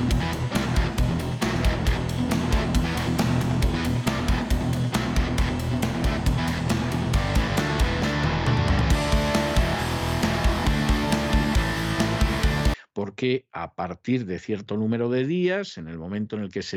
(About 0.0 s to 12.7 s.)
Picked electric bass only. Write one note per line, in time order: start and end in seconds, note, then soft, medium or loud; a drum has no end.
0.01 0.10 E1 medium
0.11 0.21 E1 medium
0.23 0.32 E2 medium
0.33 0.43 E1 medium
0.54 0.65 C2 medium
0.67 0.76 E1 medium
0.77 0.87 E1 medium
0.89 muted picked electric bass stroke soft
0.99 1.09 E1 medium
1.11 1.20 E1 medium
1.21 1.31 E1 medium
1.44 1.52 B1 medium
1.53 1.63 E1 medium
1.65 1.74 E1 medium
1.75 1.85 E1 medium
1.87 1.96 E1 medium
1.96 2.17 E1 medium
2.17 2.27 E1 medium
2.27 2.38 E1 medium
2.38 2.50 E1 medium
2.52 2.60 D2 medium
2.60 2.72 E1 medium
2.75 2.82 E1 medium
2.83 2.94 E2 medium
2.95 3.05 E1 medium
3.05 3.16 E1 medium
3.17 3.28 E1 medium
3.28 3.39 E1 medium
3.41 3.49 E1 medium
3.50 3.61 E1 medium
3.63 3.73 E1 medium
3.73 3.84 E2 medium
3.84 3.95 E1 medium
3.96 muted picked electric bass stroke soft
4.06 4.15 C2 medium
4.16 4.27 E1 medium
4.28 4.38 E1 medium
4.51 4.61 E1 medium
4.61 4.72 E1 medium
4.73 4.83 E1 medium
4.95 5.05 B1 medium
5.06 5.16 E1 medium
5.17 5.27 E1 loud
5.28 5.38 E1 medium
5.38 5.49 E1 medium
5.51 5.70 E1 medium
5.71 5.81 E1 medium
5.83 5.92 E1 medium
5.93 6.03 E1 medium
6.04 6.15 D2 loud
6.15 6.26 E1 medium
6.26 6.36 E1 medium
6.37 6.47 E2 medium
6.48 6.58 E1 loud
6.59 6.69 E1 medium
6.70 6.80 E1 medium
6.81 6.91 E1 medium
6.92 7.02 E1 medium
7.04 7.13 E1 medium
7.14 7.35 G1 medium
7.36 7.46 A1 loud
7.48 7.57 G1 loud
7.58 7.78 D2 medium
7.80 8.01 E1 loud
8.02 8.23 D2 loud
8.24 8.45 E1 medium
8.47 8.67 D2 loud
8.69 8.78 G1 medium
8.79 8.89 A1 loud
8.90 9.06 D2 medium
9.12 9.28 D2 medium
9.35 9.50 D2 medium
9.56 9.72 E1 medium
9.79 9.94 E1 loud
10.00 10.16 E1 medium
10.22 10.38 E1 loud
10.45 10.60 E1 medium
10.66 10.82 D2 medium
10.89 11.04 D2 medium
11.09 11.25 D2 medium
11.33 11.48 D2 medium
11.55 11.70 A1 loud
11.76 11.91 A1 medium
11.98 12.13 A1 loud
12.21 12.36 C#2 medium
12.43 12.58 D2 medium
12.65 12.74 D2 loud